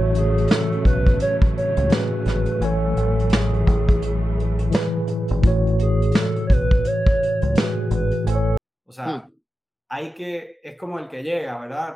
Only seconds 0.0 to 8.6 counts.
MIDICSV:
0, 0, Header, 1, 6, 480
1, 0, Start_track
1, 0, Key_signature, 3, "minor"
1, 0, Tempo, 705882
1, 1776, Time_signature, 4, 2, 24, 8
1, 5831, End_track
2, 0, Start_track
2, 0, Title_t, "Soft synth lead"
2, 0, Program_c, 0, 80
2, 119, Note_on_c, 0, 68, 93
2, 356, Note_on_c, 0, 69, 106
2, 366, Note_off_c, 0, 68, 0
2, 586, Note_off_c, 0, 69, 0
2, 590, Note_on_c, 0, 71, 104
2, 807, Note_off_c, 0, 71, 0
2, 830, Note_on_c, 0, 73, 120
2, 925, Note_off_c, 0, 73, 0
2, 1069, Note_on_c, 0, 73, 86
2, 1315, Note_on_c, 0, 71, 86
2, 1325, Note_off_c, 0, 73, 0
2, 1798, Note_on_c, 0, 69, 100
2, 1809, Note_off_c, 0, 71, 0
2, 2279, Note_on_c, 0, 68, 86
2, 2289, Note_off_c, 0, 69, 0
2, 3228, Note_off_c, 0, 68, 0
2, 3955, Note_on_c, 0, 68, 92
2, 4189, Note_on_c, 0, 69, 96
2, 4199, Note_off_c, 0, 68, 0
2, 4387, Note_off_c, 0, 69, 0
2, 4401, Note_on_c, 0, 73, 76
2, 4438, Note_on_c, 0, 71, 111
2, 4448, Note_off_c, 0, 73, 0
2, 4672, Note_on_c, 0, 73, 127
2, 4682, Note_off_c, 0, 71, 0
2, 5144, Note_off_c, 0, 73, 0
2, 5156, Note_on_c, 0, 71, 92
2, 5370, Note_off_c, 0, 71, 0
2, 5400, Note_on_c, 0, 71, 100
2, 5612, Note_off_c, 0, 71, 0
2, 5640, Note_on_c, 0, 69, 99
2, 5831, Note_off_c, 0, 69, 0
2, 5831, End_track
3, 0, Start_track
3, 0, Title_t, "Tine electric piano"
3, 0, Program_c, 1, 4
3, 0, Note_on_c, 1, 45, 85
3, 0, Note_on_c, 1, 52, 73
3, 0, Note_on_c, 1, 66, 84
3, 0, Note_on_c, 1, 73, 111
3, 3, Control_c, 1, 64, 127
3, 580, Note_off_c, 1, 45, 0
3, 586, Note_off_c, 1, 52, 0
3, 592, Note_off_c, 1, 66, 0
3, 620, Note_off_c, 1, 73, 0
3, 1271, Note_on_c, 1, 45, 74
3, 1284, Note_on_c, 1, 52, 60
3, 1296, Note_on_c, 1, 66, 65
3, 1308, Note_on_c, 1, 68, 87
3, 1676, Note_off_c, 1, 45, 0
3, 1683, Note_off_c, 1, 52, 0
3, 1689, Note_off_c, 1, 66, 0
3, 1695, Note_off_c, 1, 68, 0
3, 1760, Note_on_c, 1, 45, 75
3, 1772, Note_on_c, 1, 52, 68
3, 1784, Note_on_c, 1, 80, 67
3, 1786, Control_c, 1, 64, 0
3, 1796, Note_on_c, 1, 73, 84
3, 1910, Control_c, 1, 64, 127
3, 2499, Note_off_c, 1, 45, 0
3, 2505, Note_off_c, 1, 52, 0
3, 2511, Note_off_c, 1, 80, 0
3, 2517, Note_off_c, 1, 73, 0
3, 3192, Note_on_c, 1, 45, 88
3, 3204, Note_on_c, 1, 52, 85
3, 3218, Note_on_c, 1, 68, 77
3, 3230, Note_on_c, 1, 71, 86
3, 3597, Note_off_c, 1, 45, 0
3, 3603, Note_off_c, 1, 52, 0
3, 3610, Note_off_c, 1, 68, 0
3, 3616, Note_off_c, 1, 71, 0
3, 3688, Note_on_c, 1, 45, 92
3, 3700, Note_on_c, 1, 52, 75
3, 3704, Control_c, 1, 64, 0
3, 3711, Note_on_c, 1, 66, 70
3, 3722, Note_on_c, 1, 73, 97
3, 3820, Control_c, 1, 64, 127
3, 4423, Note_off_c, 1, 45, 0
3, 4429, Note_off_c, 1, 52, 0
3, 4435, Note_off_c, 1, 66, 0
3, 4440, Note_off_c, 1, 73, 0
3, 5122, Note_on_c, 1, 45, 76
3, 5134, Note_on_c, 1, 52, 74
3, 5147, Note_on_c, 1, 66, 63
3, 5159, Note_on_c, 1, 68, 79
3, 5522, Note_off_c, 1, 45, 0
3, 5528, Note_off_c, 1, 52, 0
3, 5534, Note_off_c, 1, 66, 0
3, 5540, Note_off_c, 1, 68, 0
3, 5597, Note_on_c, 1, 45, 69
3, 5609, Note_on_c, 1, 52, 63
3, 5622, Note_on_c, 1, 80, 68
3, 5625, Control_c, 1, 64, 0
3, 5635, Note_on_c, 1, 72, 58
3, 5677, Note_on_c, 1, 73, 87
3, 5681, Note_off_c, 1, 72, 0
3, 5735, Control_c, 1, 64, 127
3, 5831, Note_off_c, 1, 45, 0
3, 5831, Note_off_c, 1, 52, 0
3, 5831, Note_off_c, 1, 73, 0
3, 5831, Note_off_c, 1, 80, 0
3, 5831, End_track
4, 0, Start_track
4, 0, Title_t, "String section"
4, 0, Program_c, 2, 48
4, 0, Note_on_c, 2, 49, 69
4, 0, Note_on_c, 2, 54, 59
4, 0, Note_on_c, 2, 57, 71
4, 1750, Note_off_c, 2, 54, 0
4, 1760, Note_off_c, 2, 49, 0
4, 1784, Note_on_c, 2, 52, 63
4, 1785, Note_on_c, 2, 54, 64
4, 3672, Note_off_c, 2, 57, 0
4, 3681, Note_off_c, 2, 52, 0
4, 3681, Note_off_c, 2, 54, 0
4, 5831, End_track
5, 0, Start_track
5, 0, Title_t, "Fingered electric bass"
5, 0, Program_c, 3, 33
5, 0, Note_on_c, 3, 33, 94
5, 311, Note_off_c, 3, 33, 0
5, 581, Note_on_c, 3, 35, 87
5, 797, Note_off_c, 3, 35, 0
5, 1207, Note_on_c, 3, 37, 100
5, 1289, Note_off_c, 3, 37, 0
5, 1537, Note_on_c, 3, 32, 87
5, 1672, Note_off_c, 3, 32, 0
5, 1776, Note_on_c, 3, 33, 90
5, 1994, Note_off_c, 3, 33, 0
5, 2019, Note_on_c, 3, 33, 80
5, 2470, Note_off_c, 3, 33, 0
5, 2500, Note_on_c, 3, 33, 80
5, 3191, Note_off_c, 3, 33, 0
5, 3610, Note_on_c, 3, 32, 89
5, 3691, Note_off_c, 3, 32, 0
5, 3697, Note_on_c, 3, 33, 99
5, 4149, Note_off_c, 3, 33, 0
5, 4421, Note_on_c, 3, 35, 84
5, 4637, Note_off_c, 3, 35, 0
5, 5051, Note_on_c, 3, 37, 89
5, 5131, Note_off_c, 3, 37, 0
5, 5379, Note_on_c, 3, 32, 92
5, 5513, Note_off_c, 3, 32, 0
5, 5622, Note_on_c, 3, 33, 89
5, 5831, Note_off_c, 3, 33, 0
5, 5831, End_track
6, 0, Start_track
6, 0, Title_t, "Drums"
6, 101, Note_on_c, 9, 42, 61
6, 169, Note_off_c, 9, 42, 0
6, 257, Note_on_c, 9, 42, 48
6, 324, Note_off_c, 9, 42, 0
6, 324, Note_on_c, 9, 42, 69
6, 347, Note_on_c, 9, 38, 107
6, 392, Note_off_c, 9, 42, 0
6, 415, Note_off_c, 9, 38, 0
6, 488, Note_on_c, 9, 42, 34
6, 556, Note_off_c, 9, 42, 0
6, 580, Note_on_c, 9, 36, 72
6, 587, Note_on_c, 9, 42, 66
6, 648, Note_off_c, 9, 36, 0
6, 655, Note_off_c, 9, 42, 0
6, 724, Note_on_c, 9, 36, 95
6, 729, Note_on_c, 9, 42, 50
6, 792, Note_off_c, 9, 36, 0
6, 797, Note_off_c, 9, 42, 0
6, 814, Note_on_c, 9, 42, 85
6, 882, Note_off_c, 9, 42, 0
6, 964, Note_on_c, 9, 36, 97
6, 1032, Note_off_c, 9, 36, 0
6, 1071, Note_on_c, 9, 42, 59
6, 1139, Note_off_c, 9, 42, 0
6, 1201, Note_on_c, 9, 42, 55
6, 1269, Note_off_c, 9, 42, 0
6, 1290, Note_on_c, 9, 42, 74
6, 1308, Note_on_c, 9, 38, 119
6, 1358, Note_off_c, 9, 42, 0
6, 1376, Note_off_c, 9, 38, 0
6, 1532, Note_on_c, 9, 42, 58
6, 1548, Note_on_c, 9, 38, 35
6, 1600, Note_off_c, 9, 42, 0
6, 1616, Note_off_c, 9, 38, 0
6, 1669, Note_on_c, 9, 42, 47
6, 1737, Note_off_c, 9, 42, 0
6, 1779, Note_on_c, 9, 42, 75
6, 1847, Note_off_c, 9, 42, 0
6, 2018, Note_on_c, 9, 42, 60
6, 2086, Note_off_c, 9, 42, 0
6, 2172, Note_on_c, 9, 42, 48
6, 2240, Note_off_c, 9, 42, 0
6, 2241, Note_on_c, 9, 42, 67
6, 2264, Note_on_c, 9, 38, 100
6, 2309, Note_off_c, 9, 42, 0
6, 2332, Note_off_c, 9, 38, 0
6, 2405, Note_on_c, 9, 42, 33
6, 2473, Note_off_c, 9, 42, 0
6, 2498, Note_on_c, 9, 36, 82
6, 2505, Note_on_c, 9, 42, 64
6, 2566, Note_off_c, 9, 36, 0
6, 2573, Note_off_c, 9, 42, 0
6, 2643, Note_on_c, 9, 36, 88
6, 2647, Note_on_c, 9, 42, 51
6, 2711, Note_off_c, 9, 36, 0
6, 2715, Note_off_c, 9, 42, 0
6, 2734, Note_on_c, 9, 42, 78
6, 2802, Note_off_c, 9, 42, 0
6, 2991, Note_on_c, 9, 42, 54
6, 3059, Note_off_c, 9, 42, 0
6, 3119, Note_on_c, 9, 42, 55
6, 3187, Note_off_c, 9, 42, 0
6, 3210, Note_on_c, 9, 42, 75
6, 3228, Note_on_c, 9, 38, 120
6, 3278, Note_off_c, 9, 42, 0
6, 3296, Note_off_c, 9, 38, 0
6, 3450, Note_on_c, 9, 42, 57
6, 3518, Note_off_c, 9, 42, 0
6, 3590, Note_on_c, 9, 42, 40
6, 3658, Note_off_c, 9, 42, 0
6, 3696, Note_on_c, 9, 36, 106
6, 3698, Note_on_c, 9, 42, 77
6, 3764, Note_off_c, 9, 36, 0
6, 3766, Note_off_c, 9, 42, 0
6, 3854, Note_on_c, 9, 42, 34
6, 3922, Note_off_c, 9, 42, 0
6, 3939, Note_on_c, 9, 42, 57
6, 4007, Note_off_c, 9, 42, 0
6, 4093, Note_on_c, 9, 42, 49
6, 4160, Note_off_c, 9, 42, 0
6, 4160, Note_on_c, 9, 42, 70
6, 4183, Note_on_c, 9, 38, 102
6, 4228, Note_off_c, 9, 42, 0
6, 4251, Note_off_c, 9, 38, 0
6, 4324, Note_on_c, 9, 42, 35
6, 4392, Note_off_c, 9, 42, 0
6, 4420, Note_on_c, 9, 36, 78
6, 4426, Note_on_c, 9, 42, 65
6, 4488, Note_off_c, 9, 36, 0
6, 4494, Note_off_c, 9, 42, 0
6, 4565, Note_on_c, 9, 36, 88
6, 4568, Note_on_c, 9, 42, 44
6, 4633, Note_off_c, 9, 36, 0
6, 4636, Note_off_c, 9, 42, 0
6, 4656, Note_on_c, 9, 42, 83
6, 4724, Note_off_c, 9, 42, 0
6, 4804, Note_on_c, 9, 36, 107
6, 4872, Note_off_c, 9, 36, 0
6, 4915, Note_on_c, 9, 42, 59
6, 4983, Note_off_c, 9, 42, 0
6, 5043, Note_on_c, 9, 42, 52
6, 5111, Note_off_c, 9, 42, 0
6, 5135, Note_on_c, 9, 42, 76
6, 5153, Note_on_c, 9, 38, 116
6, 5203, Note_off_c, 9, 42, 0
6, 5221, Note_off_c, 9, 38, 0
6, 5376, Note_on_c, 9, 42, 60
6, 5444, Note_off_c, 9, 42, 0
6, 5515, Note_on_c, 9, 42, 43
6, 5583, Note_off_c, 9, 42, 0
6, 5623, Note_on_c, 9, 42, 85
6, 5691, Note_off_c, 9, 42, 0
6, 5831, End_track
0, 0, End_of_file